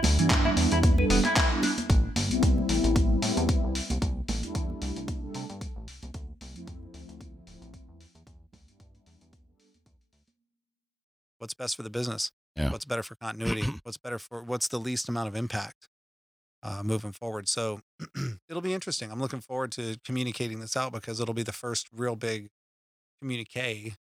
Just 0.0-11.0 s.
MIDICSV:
0, 0, Header, 1, 5, 480
1, 0, Start_track
1, 0, Tempo, 530973
1, 1713, Time_signature, 4, 2, 24, 8
1, 9984, End_track
2, 0, Start_track
2, 0, Title_t, "Clean electric guitar"
2, 0, Program_c, 0, 27
2, 172, Note_on_c, 0, 52, 73
2, 249, Note_off_c, 0, 52, 0
2, 409, Note_on_c, 0, 64, 96
2, 440, Note_off_c, 0, 64, 0
2, 651, Note_on_c, 0, 64, 95
2, 702, Note_off_c, 0, 64, 0
2, 891, Note_on_c, 0, 71, 72
2, 942, Note_off_c, 0, 71, 0
2, 997, Note_on_c, 0, 59, 98
2, 1062, Note_off_c, 0, 59, 0
2, 1131, Note_on_c, 0, 64, 70
2, 1209, Note_off_c, 0, 64, 0
2, 1238, Note_on_c, 0, 64, 75
2, 1336, Note_off_c, 0, 64, 0
2, 1477, Note_on_c, 0, 62, 68
2, 1542, Note_off_c, 0, 62, 0
2, 9984, End_track
3, 0, Start_track
3, 0, Title_t, "Analog polysynth"
3, 0, Program_c, 1, 90
3, 162, Note_on_c, 1, 55, 72
3, 167, Note_on_c, 1, 59, 67
3, 172, Note_on_c, 1, 62, 69
3, 179, Note_on_c, 1, 64, 79
3, 852, Note_off_c, 1, 55, 0
3, 855, Note_off_c, 1, 59, 0
3, 858, Note_off_c, 1, 62, 0
3, 861, Note_off_c, 1, 64, 0
3, 884, Note_on_c, 1, 55, 81
3, 886, Note_on_c, 1, 59, 75
3, 889, Note_on_c, 1, 62, 74
3, 891, Note_on_c, 1, 69, 91
3, 1087, Note_off_c, 1, 55, 0
3, 1087, Note_off_c, 1, 59, 0
3, 1089, Note_off_c, 1, 62, 0
3, 1090, Note_off_c, 1, 69, 0
3, 1364, Note_on_c, 1, 55, 81
3, 1369, Note_on_c, 1, 59, 76
3, 1369, Note_on_c, 1, 62, 72
3, 1374, Note_on_c, 1, 64, 87
3, 1481, Note_off_c, 1, 55, 0
3, 1483, Note_off_c, 1, 59, 0
3, 1483, Note_off_c, 1, 62, 0
3, 1485, Note_off_c, 1, 64, 0
3, 2078, Note_on_c, 1, 55, 90
3, 2085, Note_on_c, 1, 59, 78
3, 2090, Note_on_c, 1, 60, 84
3, 2097, Note_on_c, 1, 64, 99
3, 2883, Note_off_c, 1, 55, 0
3, 2887, Note_off_c, 1, 59, 0
3, 2889, Note_off_c, 1, 60, 0
3, 2893, Note_off_c, 1, 64, 0
3, 2911, Note_on_c, 1, 55, 76
3, 2915, Note_on_c, 1, 59, 73
3, 2918, Note_on_c, 1, 60, 70
3, 2919, Note_on_c, 1, 64, 89
3, 3380, Note_off_c, 1, 55, 0
3, 3382, Note_off_c, 1, 59, 0
3, 3383, Note_off_c, 1, 60, 0
3, 3384, Note_off_c, 1, 64, 0
3, 3999, Note_on_c, 1, 55, 73
3, 4005, Note_on_c, 1, 57, 65
3, 4012, Note_on_c, 1, 62, 65
3, 4016, Note_on_c, 1, 64, 79
3, 4691, Note_off_c, 1, 55, 0
3, 4694, Note_off_c, 1, 57, 0
3, 4697, Note_off_c, 1, 62, 0
3, 4700, Note_off_c, 1, 64, 0
3, 4723, Note_on_c, 1, 55, 82
3, 4725, Note_on_c, 1, 57, 72
3, 4728, Note_on_c, 1, 62, 76
3, 4731, Note_on_c, 1, 69, 90
3, 4926, Note_off_c, 1, 55, 0
3, 4927, Note_off_c, 1, 57, 0
3, 4928, Note_off_c, 1, 62, 0
3, 4930, Note_off_c, 1, 69, 0
3, 5922, Note_on_c, 1, 53, 93
3, 5928, Note_on_c, 1, 57, 82
3, 5934, Note_on_c, 1, 60, 81
3, 5940, Note_on_c, 1, 64, 97
3, 6725, Note_off_c, 1, 53, 0
3, 6728, Note_off_c, 1, 57, 0
3, 6732, Note_off_c, 1, 60, 0
3, 6734, Note_off_c, 1, 64, 0
3, 6751, Note_on_c, 1, 53, 76
3, 6754, Note_on_c, 1, 57, 70
3, 6757, Note_on_c, 1, 60, 68
3, 6760, Note_on_c, 1, 64, 84
3, 7219, Note_off_c, 1, 53, 0
3, 7221, Note_off_c, 1, 57, 0
3, 7223, Note_off_c, 1, 60, 0
3, 7224, Note_off_c, 1, 64, 0
3, 7839, Note_on_c, 1, 55, 71
3, 7845, Note_on_c, 1, 59, 65
3, 7850, Note_on_c, 1, 62, 65
3, 7857, Note_on_c, 1, 64, 80
3, 8531, Note_off_c, 1, 55, 0
3, 8534, Note_off_c, 1, 59, 0
3, 8536, Note_off_c, 1, 62, 0
3, 8540, Note_off_c, 1, 64, 0
3, 8563, Note_on_c, 1, 55, 83
3, 8567, Note_on_c, 1, 59, 74
3, 8568, Note_on_c, 1, 62, 77
3, 8572, Note_on_c, 1, 69, 87
3, 8766, Note_off_c, 1, 55, 0
3, 8768, Note_off_c, 1, 59, 0
3, 8768, Note_off_c, 1, 62, 0
3, 8770, Note_off_c, 1, 69, 0
3, 9984, End_track
4, 0, Start_track
4, 0, Title_t, "Analog synth bass"
4, 0, Program_c, 2, 38
4, 34, Note_on_c, 2, 38, 89
4, 164, Note_off_c, 2, 38, 0
4, 169, Note_on_c, 2, 43, 42
4, 253, Note_off_c, 2, 43, 0
4, 275, Note_on_c, 2, 43, 74
4, 450, Note_off_c, 2, 43, 0
4, 513, Note_on_c, 2, 40, 79
4, 606, Note_off_c, 2, 40, 0
4, 651, Note_on_c, 2, 40, 78
4, 944, Note_off_c, 2, 40, 0
4, 995, Note_on_c, 2, 28, 100
4, 1087, Note_off_c, 2, 28, 0
4, 1716, Note_on_c, 2, 33, 90
4, 1890, Note_off_c, 2, 33, 0
4, 1954, Note_on_c, 2, 31, 91
4, 2082, Note_off_c, 2, 31, 0
4, 2087, Note_on_c, 2, 36, 41
4, 2172, Note_off_c, 2, 36, 0
4, 2194, Note_on_c, 2, 36, 76
4, 2369, Note_off_c, 2, 36, 0
4, 2434, Note_on_c, 2, 33, 79
4, 2527, Note_off_c, 2, 33, 0
4, 2566, Note_on_c, 2, 33, 82
4, 2861, Note_off_c, 2, 33, 0
4, 2914, Note_on_c, 2, 45, 92
4, 3007, Note_off_c, 2, 45, 0
4, 3048, Note_on_c, 2, 40, 92
4, 3206, Note_off_c, 2, 40, 0
4, 3287, Note_on_c, 2, 36, 76
4, 3446, Note_off_c, 2, 36, 0
4, 3529, Note_on_c, 2, 36, 80
4, 3602, Note_off_c, 2, 36, 0
4, 3635, Note_on_c, 2, 36, 95
4, 3809, Note_off_c, 2, 36, 0
4, 3877, Note_on_c, 2, 33, 89
4, 4006, Note_off_c, 2, 33, 0
4, 4011, Note_on_c, 2, 40, 41
4, 4094, Note_off_c, 2, 40, 0
4, 4114, Note_on_c, 2, 40, 74
4, 4289, Note_off_c, 2, 40, 0
4, 4356, Note_on_c, 2, 36, 81
4, 4448, Note_off_c, 2, 36, 0
4, 4491, Note_on_c, 2, 36, 77
4, 4784, Note_off_c, 2, 36, 0
4, 4837, Note_on_c, 2, 48, 87
4, 4928, Note_off_c, 2, 48, 0
4, 4969, Note_on_c, 2, 43, 91
4, 5127, Note_off_c, 2, 43, 0
4, 5209, Note_on_c, 2, 33, 79
4, 5311, Note_off_c, 2, 33, 0
4, 5316, Note_on_c, 2, 36, 42
4, 5422, Note_off_c, 2, 36, 0
4, 5451, Note_on_c, 2, 36, 79
4, 5523, Note_off_c, 2, 36, 0
4, 5555, Note_on_c, 2, 38, 91
4, 5730, Note_off_c, 2, 38, 0
4, 5795, Note_on_c, 2, 36, 88
4, 5924, Note_off_c, 2, 36, 0
4, 5929, Note_on_c, 2, 41, 39
4, 6013, Note_off_c, 2, 41, 0
4, 6036, Note_on_c, 2, 41, 75
4, 6210, Note_off_c, 2, 41, 0
4, 6274, Note_on_c, 2, 38, 80
4, 6367, Note_off_c, 2, 38, 0
4, 6407, Note_on_c, 2, 38, 77
4, 6702, Note_off_c, 2, 38, 0
4, 6753, Note_on_c, 2, 26, 88
4, 6846, Note_off_c, 2, 26, 0
4, 6886, Note_on_c, 2, 33, 91
4, 7045, Note_off_c, 2, 33, 0
4, 7127, Note_on_c, 2, 40, 78
4, 7286, Note_off_c, 2, 40, 0
4, 7367, Note_on_c, 2, 40, 77
4, 7441, Note_off_c, 2, 40, 0
4, 7475, Note_on_c, 2, 40, 93
4, 7650, Note_off_c, 2, 40, 0
4, 7715, Note_on_c, 2, 38, 88
4, 7845, Note_off_c, 2, 38, 0
4, 7850, Note_on_c, 2, 43, 39
4, 7934, Note_off_c, 2, 43, 0
4, 7957, Note_on_c, 2, 43, 73
4, 8130, Note_off_c, 2, 43, 0
4, 8196, Note_on_c, 2, 40, 80
4, 8288, Note_off_c, 2, 40, 0
4, 8330, Note_on_c, 2, 40, 78
4, 8623, Note_off_c, 2, 40, 0
4, 8811, Note_on_c, 2, 40, 39
4, 8894, Note_off_c, 2, 40, 0
4, 8916, Note_on_c, 2, 40, 94
4, 9008, Note_off_c, 2, 40, 0
4, 9156, Note_on_c, 2, 38, 78
4, 9248, Note_off_c, 2, 38, 0
4, 9984, End_track
5, 0, Start_track
5, 0, Title_t, "Drums"
5, 24, Note_on_c, 9, 64, 77
5, 27, Note_on_c, 9, 63, 100
5, 35, Note_on_c, 9, 62, 48
5, 36, Note_on_c, 9, 46, 99
5, 115, Note_off_c, 9, 64, 0
5, 117, Note_off_c, 9, 63, 0
5, 126, Note_off_c, 9, 46, 0
5, 126, Note_off_c, 9, 62, 0
5, 170, Note_on_c, 9, 42, 48
5, 260, Note_off_c, 9, 42, 0
5, 263, Note_on_c, 9, 62, 67
5, 274, Note_on_c, 9, 36, 113
5, 274, Note_on_c, 9, 39, 110
5, 275, Note_on_c, 9, 42, 71
5, 353, Note_off_c, 9, 62, 0
5, 365, Note_off_c, 9, 36, 0
5, 365, Note_off_c, 9, 39, 0
5, 365, Note_off_c, 9, 42, 0
5, 407, Note_on_c, 9, 63, 64
5, 497, Note_off_c, 9, 63, 0
5, 514, Note_on_c, 9, 46, 91
5, 605, Note_off_c, 9, 46, 0
5, 647, Note_on_c, 9, 42, 47
5, 655, Note_on_c, 9, 62, 44
5, 737, Note_off_c, 9, 42, 0
5, 745, Note_off_c, 9, 62, 0
5, 753, Note_on_c, 9, 42, 65
5, 754, Note_on_c, 9, 36, 119
5, 755, Note_on_c, 9, 63, 90
5, 844, Note_off_c, 9, 42, 0
5, 845, Note_off_c, 9, 36, 0
5, 845, Note_off_c, 9, 63, 0
5, 888, Note_on_c, 9, 62, 65
5, 978, Note_off_c, 9, 62, 0
5, 995, Note_on_c, 9, 46, 99
5, 1086, Note_off_c, 9, 46, 0
5, 1127, Note_on_c, 9, 39, 34
5, 1128, Note_on_c, 9, 42, 49
5, 1130, Note_on_c, 9, 63, 64
5, 1217, Note_off_c, 9, 39, 0
5, 1218, Note_off_c, 9, 42, 0
5, 1220, Note_off_c, 9, 63, 0
5, 1234, Note_on_c, 9, 39, 108
5, 1235, Note_on_c, 9, 36, 117
5, 1235, Note_on_c, 9, 42, 70
5, 1235, Note_on_c, 9, 62, 47
5, 1324, Note_off_c, 9, 39, 0
5, 1325, Note_off_c, 9, 36, 0
5, 1325, Note_off_c, 9, 42, 0
5, 1326, Note_off_c, 9, 62, 0
5, 1472, Note_on_c, 9, 62, 68
5, 1475, Note_on_c, 9, 46, 91
5, 1562, Note_off_c, 9, 62, 0
5, 1566, Note_off_c, 9, 46, 0
5, 1607, Note_on_c, 9, 63, 92
5, 1608, Note_on_c, 9, 42, 47
5, 1698, Note_off_c, 9, 63, 0
5, 1699, Note_off_c, 9, 42, 0
5, 1714, Note_on_c, 9, 42, 64
5, 1715, Note_on_c, 9, 36, 114
5, 1805, Note_off_c, 9, 36, 0
5, 1805, Note_off_c, 9, 42, 0
5, 1953, Note_on_c, 9, 63, 79
5, 1954, Note_on_c, 9, 46, 97
5, 2043, Note_off_c, 9, 63, 0
5, 2044, Note_off_c, 9, 46, 0
5, 2089, Note_on_c, 9, 42, 48
5, 2179, Note_off_c, 9, 42, 0
5, 2194, Note_on_c, 9, 36, 108
5, 2194, Note_on_c, 9, 42, 73
5, 2285, Note_off_c, 9, 36, 0
5, 2285, Note_off_c, 9, 42, 0
5, 2333, Note_on_c, 9, 63, 60
5, 2424, Note_off_c, 9, 63, 0
5, 2433, Note_on_c, 9, 46, 87
5, 2524, Note_off_c, 9, 46, 0
5, 2569, Note_on_c, 9, 42, 47
5, 2659, Note_off_c, 9, 42, 0
5, 2674, Note_on_c, 9, 36, 111
5, 2675, Note_on_c, 9, 42, 65
5, 2680, Note_on_c, 9, 63, 81
5, 2765, Note_off_c, 9, 36, 0
5, 2765, Note_off_c, 9, 42, 0
5, 2770, Note_off_c, 9, 63, 0
5, 2915, Note_on_c, 9, 46, 98
5, 3005, Note_off_c, 9, 46, 0
5, 3048, Note_on_c, 9, 42, 46
5, 3048, Note_on_c, 9, 63, 65
5, 3138, Note_off_c, 9, 63, 0
5, 3139, Note_off_c, 9, 42, 0
5, 3153, Note_on_c, 9, 42, 70
5, 3154, Note_on_c, 9, 36, 109
5, 3244, Note_off_c, 9, 36, 0
5, 3244, Note_off_c, 9, 42, 0
5, 3392, Note_on_c, 9, 46, 88
5, 3483, Note_off_c, 9, 46, 0
5, 3526, Note_on_c, 9, 63, 91
5, 3528, Note_on_c, 9, 42, 46
5, 3616, Note_off_c, 9, 63, 0
5, 3618, Note_off_c, 9, 42, 0
5, 3634, Note_on_c, 9, 36, 105
5, 3634, Note_on_c, 9, 42, 68
5, 3724, Note_off_c, 9, 36, 0
5, 3725, Note_off_c, 9, 42, 0
5, 3873, Note_on_c, 9, 46, 88
5, 3877, Note_on_c, 9, 64, 71
5, 3879, Note_on_c, 9, 63, 91
5, 3963, Note_off_c, 9, 46, 0
5, 3967, Note_off_c, 9, 64, 0
5, 3969, Note_off_c, 9, 63, 0
5, 4007, Note_on_c, 9, 42, 50
5, 4097, Note_off_c, 9, 42, 0
5, 4113, Note_on_c, 9, 42, 71
5, 4114, Note_on_c, 9, 36, 105
5, 4203, Note_off_c, 9, 42, 0
5, 4204, Note_off_c, 9, 36, 0
5, 4247, Note_on_c, 9, 63, 54
5, 4338, Note_off_c, 9, 63, 0
5, 4354, Note_on_c, 9, 46, 80
5, 4444, Note_off_c, 9, 46, 0
5, 4488, Note_on_c, 9, 42, 49
5, 4578, Note_off_c, 9, 42, 0
5, 4593, Note_on_c, 9, 42, 69
5, 4594, Note_on_c, 9, 36, 107
5, 4598, Note_on_c, 9, 63, 89
5, 4684, Note_off_c, 9, 36, 0
5, 4684, Note_off_c, 9, 42, 0
5, 4688, Note_off_c, 9, 63, 0
5, 4832, Note_on_c, 9, 46, 93
5, 4922, Note_off_c, 9, 46, 0
5, 4968, Note_on_c, 9, 42, 48
5, 4973, Note_on_c, 9, 63, 57
5, 5059, Note_off_c, 9, 42, 0
5, 5063, Note_off_c, 9, 63, 0
5, 5074, Note_on_c, 9, 36, 104
5, 5074, Note_on_c, 9, 42, 74
5, 5164, Note_off_c, 9, 36, 0
5, 5164, Note_off_c, 9, 42, 0
5, 5314, Note_on_c, 9, 46, 83
5, 5405, Note_off_c, 9, 46, 0
5, 5447, Note_on_c, 9, 42, 47
5, 5449, Note_on_c, 9, 63, 78
5, 5538, Note_off_c, 9, 42, 0
5, 5539, Note_off_c, 9, 63, 0
5, 5552, Note_on_c, 9, 42, 70
5, 5555, Note_on_c, 9, 36, 105
5, 5643, Note_off_c, 9, 42, 0
5, 5645, Note_off_c, 9, 36, 0
5, 5795, Note_on_c, 9, 46, 93
5, 5799, Note_on_c, 9, 63, 86
5, 5885, Note_off_c, 9, 46, 0
5, 5890, Note_off_c, 9, 63, 0
5, 5928, Note_on_c, 9, 42, 49
5, 6019, Note_off_c, 9, 42, 0
5, 6034, Note_on_c, 9, 36, 103
5, 6034, Note_on_c, 9, 42, 74
5, 6124, Note_off_c, 9, 42, 0
5, 6125, Note_off_c, 9, 36, 0
5, 6171, Note_on_c, 9, 63, 51
5, 6262, Note_off_c, 9, 63, 0
5, 6275, Note_on_c, 9, 46, 77
5, 6365, Note_off_c, 9, 46, 0
5, 6410, Note_on_c, 9, 42, 50
5, 6501, Note_off_c, 9, 42, 0
5, 6514, Note_on_c, 9, 36, 107
5, 6515, Note_on_c, 9, 42, 69
5, 6519, Note_on_c, 9, 63, 76
5, 6605, Note_off_c, 9, 36, 0
5, 6605, Note_off_c, 9, 42, 0
5, 6609, Note_off_c, 9, 63, 0
5, 6754, Note_on_c, 9, 46, 88
5, 6844, Note_off_c, 9, 46, 0
5, 6889, Note_on_c, 9, 42, 49
5, 6892, Note_on_c, 9, 63, 50
5, 6980, Note_off_c, 9, 42, 0
5, 6983, Note_off_c, 9, 63, 0
5, 6994, Note_on_c, 9, 36, 101
5, 6995, Note_on_c, 9, 42, 71
5, 7085, Note_off_c, 9, 36, 0
5, 7086, Note_off_c, 9, 42, 0
5, 7237, Note_on_c, 9, 46, 82
5, 7327, Note_off_c, 9, 46, 0
5, 7367, Note_on_c, 9, 63, 75
5, 7370, Note_on_c, 9, 42, 50
5, 7457, Note_off_c, 9, 63, 0
5, 7461, Note_off_c, 9, 42, 0
5, 7474, Note_on_c, 9, 36, 106
5, 7477, Note_on_c, 9, 42, 71
5, 7565, Note_off_c, 9, 36, 0
5, 7567, Note_off_c, 9, 42, 0
5, 7708, Note_on_c, 9, 64, 68
5, 7715, Note_on_c, 9, 36, 51
5, 7716, Note_on_c, 9, 46, 88
5, 7718, Note_on_c, 9, 63, 77
5, 7798, Note_off_c, 9, 64, 0
5, 7805, Note_off_c, 9, 36, 0
5, 7806, Note_off_c, 9, 46, 0
5, 7808, Note_off_c, 9, 63, 0
5, 7849, Note_on_c, 9, 42, 51
5, 7940, Note_off_c, 9, 42, 0
5, 7955, Note_on_c, 9, 36, 103
5, 7955, Note_on_c, 9, 42, 78
5, 8045, Note_off_c, 9, 42, 0
5, 8046, Note_off_c, 9, 36, 0
5, 8086, Note_on_c, 9, 63, 60
5, 8088, Note_on_c, 9, 42, 33
5, 8176, Note_off_c, 9, 63, 0
5, 8179, Note_off_c, 9, 42, 0
5, 8193, Note_on_c, 9, 46, 80
5, 8284, Note_off_c, 9, 46, 0
5, 8328, Note_on_c, 9, 42, 52
5, 8419, Note_off_c, 9, 42, 0
5, 8432, Note_on_c, 9, 63, 74
5, 8434, Note_on_c, 9, 42, 72
5, 8435, Note_on_c, 9, 36, 105
5, 8522, Note_off_c, 9, 63, 0
5, 8524, Note_off_c, 9, 42, 0
5, 8525, Note_off_c, 9, 36, 0
5, 8675, Note_on_c, 9, 46, 91
5, 8765, Note_off_c, 9, 46, 0
5, 8808, Note_on_c, 9, 42, 51
5, 8820, Note_on_c, 9, 63, 60
5, 8899, Note_off_c, 9, 42, 0
5, 8910, Note_off_c, 9, 63, 0
5, 8914, Note_on_c, 9, 42, 76
5, 8915, Note_on_c, 9, 36, 101
5, 9005, Note_off_c, 9, 36, 0
5, 9005, Note_off_c, 9, 42, 0
5, 9050, Note_on_c, 9, 42, 34
5, 9140, Note_off_c, 9, 42, 0
5, 9154, Note_on_c, 9, 46, 78
5, 9245, Note_off_c, 9, 46, 0
5, 9288, Note_on_c, 9, 42, 47
5, 9290, Note_on_c, 9, 63, 85
5, 9379, Note_off_c, 9, 42, 0
5, 9381, Note_off_c, 9, 63, 0
5, 9984, End_track
0, 0, End_of_file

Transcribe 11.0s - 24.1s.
what's best for the business, Yeah. what's better for continuity, what's better for what's the least amount of impact uh, moving forward. So it'll be interesting. I'm looking forward to communicating this out because it'll be the first real big communique